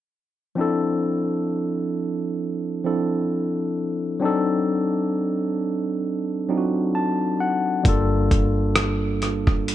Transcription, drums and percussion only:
7.85 kick, closed hi-hat
8.31 kick, closed hi-hat
8.76 cross-stick, closed hi-hat
9.22 cross-stick, closed hi-hat
9.47 kick, cross-stick
9.68 closed hi-hat

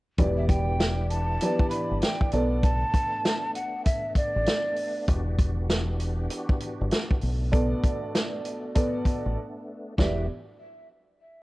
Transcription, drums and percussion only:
0.18 kick, closed hi-hat
0.49 kick, closed hi-hat
0.80 snare, closed hi-hat
1.10 closed hi-hat
1.41 closed hi-hat
1.59 kick
1.71 closed hi-hat
2.02 snare, closed hi-hat
2.21 kick
2.32 closed hi-hat
2.63 kick, closed hi-hat
2.94 kick, closed hi-hat
3.25 snare, closed hi-hat
3.55 closed hi-hat
3.86 kick, closed hi-hat
4.15 kick, closed hi-hat
4.46 snare, closed hi-hat
4.76 open hi-hat
5.08 kick, closed hi-hat
5.39 kick, closed hi-hat
5.70 snare, closed hi-hat
6.00 closed hi-hat
6.30 closed hi-hat
6.49 kick
6.60 closed hi-hat
6.91 snare, closed hi-hat
7.11 kick
7.21 open hi-hat
7.53 kick, closed hi-hat
7.84 kick, closed hi-hat
8.15 snare, closed hi-hat
8.45 closed hi-hat
8.75 kick, closed hi-hat
9.05 kick, closed hi-hat
9.98 kick, snare

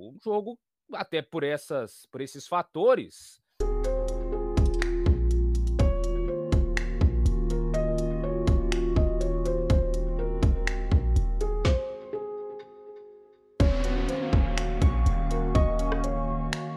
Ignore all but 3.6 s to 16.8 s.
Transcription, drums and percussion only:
3.60 closed hi-hat
3.84 closed hi-hat
4.08 closed hi-hat
4.57 kick, closed hi-hat
4.66 closed hi-hat
4.74 closed hi-hat
4.82 finger snap, closed hi-hat
5.06 kick
5.31 closed hi-hat
5.55 closed hi-hat
5.67 closed hi-hat
5.79 kick, closed hi-hat
6.04 closed hi-hat
6.52 kick, closed hi-hat
6.77 finger snap, closed hi-hat
7.01 kick
7.26 closed hi-hat
7.50 closed hi-hat
7.75 closed hi-hat
7.99 closed hi-hat
8.47 kick, closed hi-hat
8.72 finger snap, closed hi-hat
8.96 kick
9.21 closed hi-hat
9.45 closed hi-hat
9.70 kick, closed hi-hat
9.94 closed hi-hat
10.43 kick, closed hi-hat
10.67 finger snap, closed hi-hat
10.91 kick
11.16 closed hi-hat
11.40 closed hi-hat
11.65 kick, snare
13.60 kick, closed hi-hat
13.84 closed hi-hat
14.09 closed hi-hat
14.33 kick
14.58 finger snap, closed hi-hat
14.82 kick, closed hi-hat
15.06 closed hi-hat
15.31 closed hi-hat
15.55 kick, closed hi-hat
15.79 closed hi-hat
15.92 cross-stick
16.04 closed hi-hat
16.53 finger snap, closed hi-hat

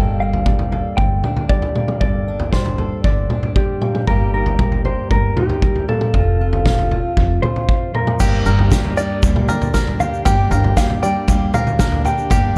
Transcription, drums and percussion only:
0.33 floor tom
0.46 kick, mid tom
0.59 floor tom
0.72 floor tom
0.98 kick, floor tom
1.24 floor tom, mid tom
1.37 floor tom
1.49 kick
1.62 floor tom
1.76 mid tom
1.88 mid tom
2.01 kick, floor tom
2.40 floor tom
2.52 kick, snare, floor tom, mid tom
2.66 floor tom
2.78 floor tom
3.04 kick, floor tom
3.30 floor tom, mid tom
3.43 floor tom
3.56 kick
3.82 mid tom
3.95 mid tom
4.07 kick, floor tom
4.46 floor tom
4.59 kick, mid tom
4.72 floor tom
4.85 floor tom
5.11 kick, floor tom
5.37 floor tom, mid tom
5.49 floor tom
5.62 kick
5.75 floor tom
5.89 mid tom
6.01 mid tom
6.14 kick, floor tom
6.53 floor tom
6.66 kick, snare, floor tom, mid tom
6.79 floor tom
6.91 floor tom
7.17 kick, floor tom
7.43 floor tom, mid tom
7.56 floor tom
7.69 kick
7.95 mid tom
8.07 mid tom
8.20 kick, floor tom, crash, shaker
8.46 shaker
8.59 floor tom
8.72 kick, snare, floor tom, shaker
8.84 floor tom
8.97 shaker
9.23 kick, floor tom, shaker
9.36 mid tom
9.48 floor tom, mid tom, shaker
9.62 floor tom, shaker
9.74 kick, snare, mid tom, shaker
9.87 floor tom
10.00 floor tom, shaker
10.14 shaker
10.26 kick, floor tom, shaker
10.51 floor tom, shaker
10.64 floor tom
10.77 kick, snare, floor tom, shaker
10.90 floor tom
11.03 shaker
11.28 kick, floor tom, shaker
11.54 floor tom, mid tom, shaker
11.67 floor tom, shaker
11.79 kick, snare, mid tom, shaker
11.92 floor tom
12.05 floor tom, shaker
12.18 shaker
12.30 kick, floor tom, shaker

